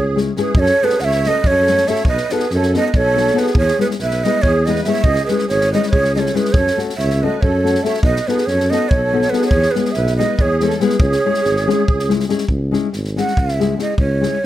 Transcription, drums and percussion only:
0.18 snare
0.37 snare
0.55 kick
0.66 snare
0.90 snare
1.00 snare
1.12 snare
1.24 snare
1.44 kick
1.67 snare
1.77 snare
1.87 snare
1.96 snare
2.05 kick
2.17 snare
2.30 snare
2.40 snare
2.50 snare
2.62 snare
2.74 snare
2.94 kick
3.17 snare
3.27 snare
3.38 snare
3.47 snare
3.55 kick
3.68 snare
3.80 snare
3.91 snare
3.99 snare
4.11 snare
4.24 snare
4.43 kick
4.66 snare
4.76 snare
4.84 snare
4.94 snare
5.04 kick
5.16 snare
5.28 snare
5.39 snare
5.49 snare
5.61 snare
5.73 snare
5.83 snare
5.93 kick
6.04 snare
6.16 snare
6.26 snare
6.35 snare
6.45 snare
6.54 kick
6.67 snare
6.79 snare
6.90 snare
6.99 snare
7.10 snare
7.42 kick
7.66 snare
7.75 snare
7.85 snare
7.94 snare
8.03 kick
8.16 snare
8.28 snare
8.38 snare
8.48 snare
8.60 snare
8.72 snare
8.91 kick
9.22 snare
9.33 snare
9.42 snare
9.51 kick
9.63 snare
9.75 snare
9.85 snare
9.94 snare
10.07 snare
10.20 snare
10.39 kick
10.60 snare
10.70 snare
10.80 snare
10.90 snare
11.00 kick
11.12 snare
11.34 snare
11.45 snare
11.57 snare
11.70 snare
11.88 kick
11.99 snare
12.10 snare
12.20 snare
12.29 snare
12.38 snare
12.48 kick
12.73 snare
12.93 snare
13.05 snare
13.18 snare
13.28 snare
13.37 kick
13.48 snare
13.60 snare
13.79 snare
13.98 kick
14.23 snare

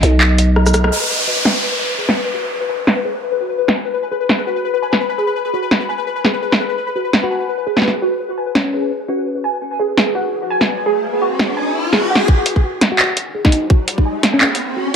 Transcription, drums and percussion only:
0.03 closed hi-hat
0.21 clap
0.38 closed hi-hat
0.56 cross-stick
0.66 cross-stick, shaker
0.74 cross-stick, closed hi-hat, shaker
0.84 cross-stick
1.45 snare
2.09 snare
2.87 snare
3.68 snare
4.29 snare
4.93 snare
5.71 snare
6.25 snare
6.52 snare
7.13 snare
7.77 snare
7.82 snare
7.88 snare
8.55 snare
9.97 snare
10.61 snare
11.39 snare
11.93 snare
12.15 snare
12.28 kick
12.46 closed hi-hat
12.56 kick
12.81 snare, closed hi-hat
12.99 clap
13.17 closed hi-hat
13.45 kick, snare
13.52 closed hi-hat
13.70 kick
13.88 closed hi-hat
13.98 kick
14.23 snare, closed hi-hat
14.41 clap
14.55 closed hi-hat

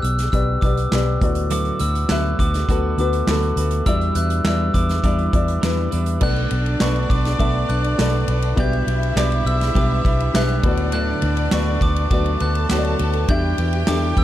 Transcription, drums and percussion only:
0.04 closed hi-hat
0.19 snare, closed hi-hat
0.33 kick, closed hi-hat
0.62 kick, closed hi-hat
0.77 closed hi-hat
0.92 snare, clap
1.21 kick, closed hi-hat
1.35 closed hi-hat
1.50 closed hi-hat
1.65 closed hi-hat
1.79 closed hi-hat
1.95 closed hi-hat
2.09 snare, clap
2.39 kick, closed hi-hat
2.54 snare, closed hi-hat
2.69 kick, closed hi-hat
2.98 closed hi-hat
3.13 closed hi-hat
3.27 snare, clap
3.42 closed hi-hat
3.57 closed hi-hat
3.71 closed hi-hat
3.86 kick, closed hi-hat
4.01 closed hi-hat
4.15 closed hi-hat
4.30 closed hi-hat
4.44 snare, clap
4.74 kick, closed hi-hat
4.89 snare, closed hi-hat
5.04 kick, closed hi-hat
5.18 closed hi-hat
5.33 kick, closed hi-hat
5.48 closed hi-hat
5.63 snare, clap
5.92 closed hi-hat
6.06 closed hi-hat
6.21 kick, crash
6.36 ride
6.51 ride
6.66 ride
6.80 snare, clap, ride
6.96 ride
7.10 kick, ride
7.25 snare, ride
7.40 kick, ride
7.69 ride
7.84 ride
7.99 snare, clap, ride
8.28 ride
8.42 ride
8.57 kick, ride
8.73 ride
8.88 ride
9.03 ride
9.17 snare, clap, ride
9.32 ride
9.47 ride
9.61 snare, ride
9.75 kick, ride
10.05 kick, ride
10.20 ride
10.35 snare, clap, ride
10.49 ride
10.63 kick, ride
10.77 ride
10.92 ride
11.22 ride
11.37 ride
11.51 snare, clap, ride
11.81 kick, ride
11.96 ride
12.11 kick, ride
12.26 ride
12.40 ride
12.55 ride
12.69 snare, clap, ride
12.84 ride
12.99 ride
13.13 ride
13.28 kick, ride
13.58 ride
13.73 ride
13.87 snare, clap, ride
14.17 kick, ride

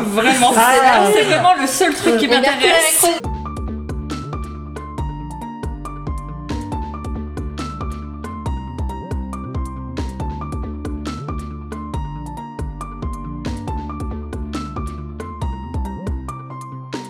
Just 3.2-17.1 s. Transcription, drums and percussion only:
3.24 kick, closed hi-hat
3.57 kick, closed hi-hat
3.89 kick, cross-stick, closed hi-hat
4.11 snare, closed hi-hat
4.33 kick
4.44 closed hi-hat
4.76 cross-stick, closed hi-hat
4.98 kick, closed hi-hat
5.31 closed hi-hat
5.42 closed hi-hat
5.63 kick, cross-stick, closed hi-hat
5.85 closed hi-hat
6.07 kick
6.18 closed hi-hat
6.50 kick, cross-stick, snare
6.61 closed hi-hat
6.72 kick, closed hi-hat
7.04 kick, closed hi-hat
7.37 kick, cross-stick, closed hi-hat
7.59 snare, closed hi-hat
7.81 kick
7.92 closed hi-hat
8.24 cross-stick, closed hi-hat
8.46 kick, closed hi-hat
8.78 kick, closed hi-hat
8.89 closed hi-hat
9.11 kick, cross-stick, closed hi-hat
9.33 closed hi-hat
9.55 kick
9.65 closed hi-hat
9.98 kick, cross-stick, snare
10.09 closed hi-hat
10.20 kick, closed hi-hat
10.52 kick, closed hi-hat
10.85 kick, cross-stick, closed hi-hat
11.07 snare, closed hi-hat
11.28 kick
11.39 closed hi-hat
11.72 cross-stick, closed hi-hat
11.94 kick, closed hi-hat
12.26 closed hi-hat
12.37 closed hi-hat
12.59 kick, cross-stick, closed hi-hat
12.81 closed hi-hat
13.02 kick
13.13 closed hi-hat
13.46 kick, cross-stick, snare
13.57 closed hi-hat
13.68 kick, closed hi-hat
14.00 kick, closed hi-hat
14.33 kick, cross-stick, closed hi-hat
14.55 snare, closed hi-hat
14.76 kick
14.87 closed hi-hat
15.20 cross-stick, closed hi-hat
15.42 kick, closed hi-hat
15.74 kick, closed hi-hat
15.85 closed hi-hat
16.07 kick, cross-stick, closed hi-hat
16.29 closed hi-hat
16.61 closed hi-hat
16.94 cross-stick, snare
17.05 closed hi-hat

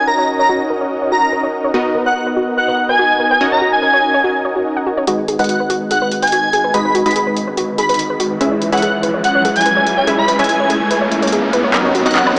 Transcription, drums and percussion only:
5.07 closed hi-hat
5.28 closed hi-hat
5.39 closed hi-hat
5.44 closed hi-hat
5.49 closed hi-hat
5.70 closed hi-hat
5.91 closed hi-hat
6.12 closed hi-hat
6.23 closed hi-hat
6.27 closed hi-hat
6.32 closed hi-hat
6.53 closed hi-hat
6.74 closed hi-hat
6.95 closed hi-hat
7.06 closed hi-hat
7.11 closed hi-hat
7.16 closed hi-hat
7.37 closed hi-hat
7.57 closed hi-hat
7.78 closed hi-hat
7.89 closed hi-hat
7.94 closed hi-hat
7.99 closed hi-hat
8.20 closed hi-hat
8.41 closed hi-hat
8.62 closed hi-hat
8.72 closed hi-hat
8.77 closed hi-hat
8.82 closed hi-hat
9.03 closed hi-hat
9.24 closed hi-hat
9.45 closed hi-hat
9.56 closed hi-hat
9.61 closed hi-hat
9.66 closed hi-hat
9.87 closed hi-hat
10.07 closed hi-hat
10.28 closed hi-hat
10.39 closed hi-hat
10.44 closed hi-hat
10.49 closed hi-hat
10.70 closed hi-hat
10.91 closed hi-hat
11.12 closed hi-hat
11.22 closed hi-hat
11.27 closed hi-hat
11.32 closed hi-hat
11.53 closed hi-hat
11.74 clap, closed hi-hat
11.95 closed hi-hat
12.06 closed hi-hat
12.11 closed hi-hat
12.16 clap, closed hi-hat
12.27 high woodblock

